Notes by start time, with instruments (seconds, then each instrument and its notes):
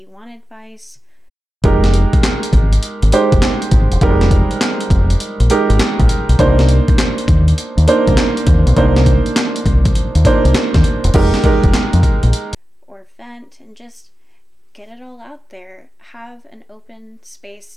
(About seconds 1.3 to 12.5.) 1.64 fingered electric bass F1, grand piano G#3 D#4 G4 A#4, kick, closed hi-hat
1.84 snare, closed hi-hat
1.94 closed hi-hat
2.13 kick, closed hi-hat
2.23 snare, clap, closed hi-hat
2.43 closed hi-hat
2.53 fingered electric bass G#1, kick, closed hi-hat
2.73 closed hi-hat
2.83 closed hi-hat
3.02 fingered electric bass G#1, closed hi-hat
3.12 grand piano G#3 D#4 G4 C5, closed hi-hat
3.32 fingered electric bass F1, kick, closed hi-hat
3.42 snare, clap, closed hi-hat
3.62 closed hi-hat
3.71 fingered electric bass G#1, kick, closed hi-hat
3.92 fingered electric bass E1, closed hi-hat
4.01 fingered electric bass F1, grand piano G3 D#4 G4 A#4, kick, closed hi-hat
4.08 grand piano G#3
4.21 snare, closed hi-hat
4.31 kick, closed hi-hat
4.51 closed hi-hat
4.61 snare, clap, closed hi-hat
4.81 closed hi-hat
4.90 fingered electric bass F1, kick, closed hi-hat
5.10 closed hi-hat
5.20 closed hi-hat
5.40 fingered electric bass A#1, closed hi-hat
5.50 grand piano G#3 D#4 G4 A#4, closed hi-hat
5.70 fingered electric bass G#1, closed hi-hat
5.79 snare, clap, closed hi-hat
6.00 fingered electric bass A#1, kick, closed hi-hat
6.09 closed hi-hat
6.29 fingered electric bass B1, closed hi-hat
6.39 fingered electric bass C2, grand piano A#3 D4 D#4 C5, kick, closed hi-hat
6.59 snare, closed hi-hat
6.69 closed hi-hat
6.88 kick, closed hi-hat
6.98 snare, clap, closed hi-hat
7.18 closed hi-hat
7.28 fingered electric bass D#2, kick, closed hi-hat
7.48 closed hi-hat
7.58 closed hi-hat
7.77 fingered electric bass D#2, closed hi-hat
7.88 grand piano A#3 D4 D#4 C5, closed hi-hat
8.07 fingered electric bass C2, kick, closed hi-hat
8.17 snare, clap, closed hi-hat
8.37 closed hi-hat
8.47 fingered electric bass D#2, kick, closed hi-hat
8.67 fingered electric bass B1, closed hi-hat
8.77 fingered electric bass C2, grand piano A#3 D4 D#4 C5, kick, closed hi-hat
8.96 snare, closed hi-hat
9.06 kick, closed hi-hat
9.26 closed hi-hat
9.36 snare, clap, closed hi-hat
9.56 closed hi-hat
9.66 fingered electric bass C2, kick, closed hi-hat
9.85 kick, closed hi-hat
9.95 closed hi-hat
10.15 fingered electric bass D#2, closed hi-hat
10.25 grand piano A#3 D4 D#4 C5, kick, closed hi-hat
10.45 fingered electric bass C2, closed hi-hat
10.54 muted fingered electric bass stroke, snare, clap, closed hi-hat
10.74 fingered electric bass D#2, kick, snare, closed hi-hat
10.84 closed hi-hat
11.04 fingered electric bass E1, closed hi-hat
11.14 fingered electric bass F1, grand piano G#3 D#4 G4 A#4, kick, closed hi-hat, crash
11.34 snare, closed hi-hat
11.44 grand piano G#3 D#4 G4 A#4, kick, closed hi-hat
11.63 fingered electric bass F1, kick, closed hi-hat
11.74 muted fingered electric bass stroke, snare, clap, closed hi-hat
11.93 fingered electric bass F2, closed hi-hat
12.03 kick, closed hi-hat
12.23 fingered electric bass A#1, closed hi-hat
12.33 closed hi-hat